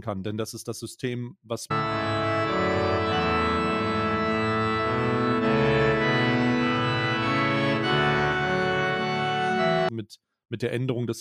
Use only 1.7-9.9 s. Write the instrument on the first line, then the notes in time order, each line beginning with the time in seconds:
pipe organ
Already playing: A3 E4 E5
1.88 G#2
2.46 F#2 D5
3.04 E2 E5
3.11 F#5
3.18 E5
3.64 G#2
4.23 A2
4.81 B2
5.41 C#2 C#3 A3 E4 A4
5.99 B2 B4
6.60 A2
7.21 C#3 C#5
7.82 D2 D3 A3 F#4 F#5
8.42 F#3
8.99 A3
9.57 E3 E5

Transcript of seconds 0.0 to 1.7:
kann. Denn das ist das System, was